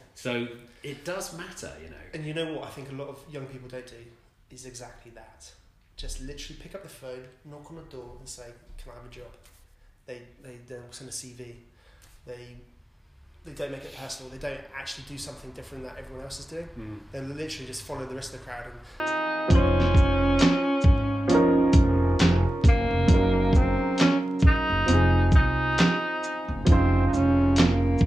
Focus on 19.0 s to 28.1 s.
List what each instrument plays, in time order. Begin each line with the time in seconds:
Already playing: upright piano F3 C4 D#4 G#4, tenor saxophone D#4
19.07 shaker
19.48 upright bass F1, upright piano F3 C#4, kick, closed hi-hat
19.53 tenor saxophone C#4, upright piano D#4 C5
19.80 snare
19.95 kick, shaker
20.39 snare, clap, closed hi-hat
20.81 upright bass G#1, kick, shaker
21.28 upright bass F#1, upright piano F3 C#4, closed hi-hat
21.32 upright piano D#4 A#4
21.73 upright bass F1, kick, closed hi-hat, shaker
22.19 upright bass F1, snare, clap, closed hi-hat
22.64 upright bass F#1, kick, closed hi-hat, shaker
22.68 tenor saxophone A#3
22.90 upright bass F1
23.08 upright bass F#1, upright piano C#3 F#3, kick, closed hi-hat
23.12 upright piano D#4 A#4
23.53 kick, shaker
23.57 tenor saxophone C4
23.98 snare, clap, closed hi-hat
24.02 tenor saxophone C#4
24.39 kick, shaker
24.46 tenor saxophone D#4
24.70 upright bass F#1
24.86 upright bass F1, upright piano F3 C4, closed hi-hat
24.90 upright piano D#4 G#4
25.32 upright bass C2, tenor saxophone D#4, kick, shaker
25.78 snare, clap, closed hi-hat
26.23 shaker
26.48 upright bass F#1
26.65 upright bass F1, upright piano C#3 F3, tenor saxophone C4, kick, closed hi-hat
26.70 upright piano D#4 C5
27.07 tenor saxophone D#4
27.13 upright bass F1, tenor saxophone C#4, shaker
27.56 tenor saxophone A#3, snare, clap, closed hi-hat
27.98 upright bass G#1, kick, shaker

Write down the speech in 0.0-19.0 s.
So it does matter, you know. And you know what I think a lot of young people don't do is exactly that. Just literally pick up the phone, knock on the door, and say, "Can I have a job?" They they they'll send a CV. They they don't make it personal. They don't actually do something different that everyone else is doing. Mm. They literally just follow the rest of the crowd and